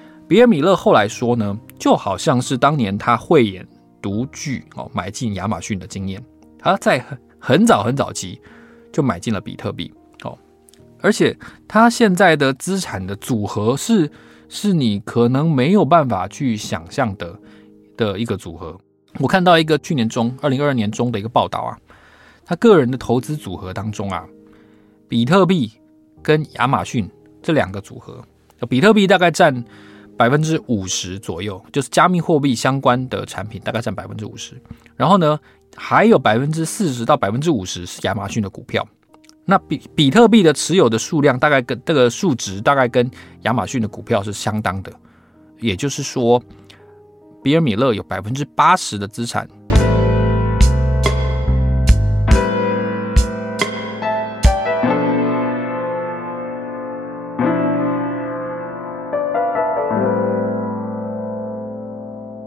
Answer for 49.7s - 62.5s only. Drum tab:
HH |x-xx-x|x-xx-x|------|------|
SD |---r--|---r--|------|------|
BD |o-o--o|o-o--o|------|------|

HH |------|
SD |------|
BD |------|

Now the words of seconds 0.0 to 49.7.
比尔米勒后来说呢，就好像是当年他慧眼独具，哦，买进亚马逊的经验，他在很很早很早期就买进了比特币。而且他现在的资产的组合是，是你可能没有办法去想象的的一个组合。我看到一个去年中，二零二二年中的一个报道啊，他个人的投资组合当中啊，比特币跟亚马逊这两个组合，比特币大概占百分之五十左右，就是加密货币相关的产品大概占百分之五十，然后呢，还有百分之四十到百分之五十是亚马逊的股票。那比比特币的持有的数量大概跟这个数值大概跟亚马逊的股票是相当的，也就是说，比尔米勒有百分之八十的资产